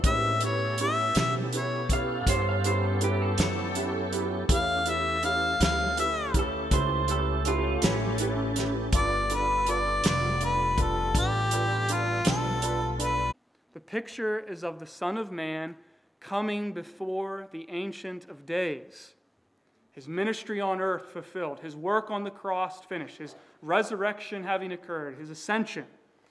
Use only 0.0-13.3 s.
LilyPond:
<<
  \new Staff \with { instrumentName = "Harmonica" } { \time 12/8 \key a \dorian \tempo 4. = 54 e''8 cis''8 e''8 e''8 cis''8 r2. r8 | f''8 e''8 f''8 f''8 e''8 r2. r8 | d''8 b'8 d''8 d''8 b'8 a'8 g'4 f'8 a'4 b'8 | }
  \new Staff \with { instrumentName = "Clean electric guitar" } { \time 12/8 \key a \dorian r2 r8 f''8 c''16 f''16 c''16 a'16 g'16 a'16 a'4~ a'16 r16 | r2 r8 a'8 c''8 a'8 f'8 cis'4~ cis'16 r16 | r1. | }
  \new Staff \with { instrumentName = "Grand piano" } { \time 12/8 \key a \dorian <cis' e' g' b'>8 <cis' e' g' b'>8 <cis' e' g' b'>8 <cis' e' g' cis''>8 <cis' e' g' b'>8 <cis' e' g' b'>8 <cis' e' g' cis''>8 <cis' e' g' b'>8 <cis' e' g' b'>8 <cis' e' g' b'>8 <cis' e' g' b'>8 <cis' e' g' b'>8 | <cis' e' g' b'>8 <cis' e' g' b'>8 <cis' e' g' b'>8 <cis' e' g' b'>8 <cis' e' g' b'>8 <cis' e' g' b'>8 <cis' e' g' b'>8 <cis' e' g' b'>8 <cis' e' g' b'>8 <cis' e' g' b'>8 <cis' e' g' b'>8 <cis' e' g' b'>8 | <d' f' a' b'>8 <d' f' a' b'>8 <d' f' a' b'>8 <d' f' a' b'>8 <d' f' a' b'>8 <d' f' a' b'>8 <d' f' a' b'>8 <d' f' a' b'>8 <d' f' a' b'>8 <d' f' a' b'>8 <d' f' a' b'>8 <d' f' a' b'>8 | }
  \new Staff \with { instrumentName = "Tonewheel organ" } { \time 12/8 \key a \dorian <gis c' d' bes'>8 <b cis' g' a'>1~ <b cis' g' a'>4. | <a cis' g' a'>1. | <g b f' a'>1. | }
  \new Staff \with { instrumentName = "Upright bass" } { \clef bass \time 12/8 \key a \dorian a,4. b,4. g,4. fis,4. | e,4. d,4. cis,4. a,,4. | g,,4. f,,4. a,,4. b,,4. | }
  \new DrumStaff \with { instrumentName = "Drums" } \drummode { \time 12/8 <hh bd>8 hh8 hh8 <hh sn>8 hh8 <hh bd>8 <hh bd>8 hh8 hh8 <hh sn>8 hh8 hh8 | <hh bd>8 hh8 hh8 <hh sn>8 hh8 <hh bd>8 <hh bd>8 hh8 hh8 <hh sn>8 hh8 <hh sn>8 | <hh bd>8 hh8 hh8 <hh sn>8 hh8 <hh bd>8 <hh bd>8 hh8 hh8 <hh sn>8 hh8 hh8 | }
>>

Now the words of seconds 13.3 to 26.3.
The picture is of the Son of Man coming before the Ancient of Days. His ministry on earth fulfilled, his work on the cross finished, his resurrection having occurred, his ascension.